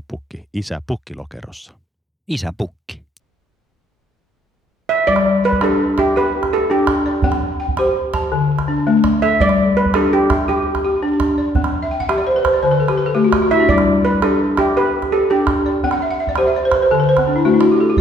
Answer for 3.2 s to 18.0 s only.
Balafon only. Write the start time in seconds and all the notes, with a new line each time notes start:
5.08 G3 D5
5.44 D5
5.62 D4 G4
5.98 E5
6.16 G4
6.53 G4
6.70 D4
7.06 D5
7.24 C4 G5
7.60 G5
7.79 G4 C5
8.14 A5
8.32 D3
8.68 D4
8.87 A3
9.23 A4
9.40 G3 D5
9.95 D4 G4
10.31 E5
10.48 G4
10.85 G4
11.03 D4
11.38 D5
11.56 C4
11.82 E5
11.91 G5
12.00 F#5
12.09 G4 E5
12.18 D5
12.27 C5
12.36 B4
12.44 C5
12.54 D5
12.63 D3 C5
12.71 B4
12.80 A4
12.89 G4
12.98 B4
13.06 A4
13.15 A3 G4
13.24 F#4
13.33 G4
13.42 F#4
13.51 E4
13.60 D4
13.70 G3 D5
14.06 D5
14.23 D4 G4
14.59 E5
14.77 G4
15.12 G4
15.30 D4
15.66 D5
15.84 C4 G5
15.92 F#5
16.02 E5
16.11 F#5
16.20 E5
16.29 D5
16.38 G4 C5
16.47 E5
16.56 D5
16.65 C5
16.74 B4
16.82 C5
16.91 D3 A4
17.00 B4
17.09 C5
17.18 C4
17.27 D4
17.36 E4
17.45 A3 F#4
17.54 E4
17.63 F#4
17.72 G4
17.80 A4
17.90 G4
17.98 D5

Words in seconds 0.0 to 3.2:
pukki, isä pukkilokerossa. Isä pukki.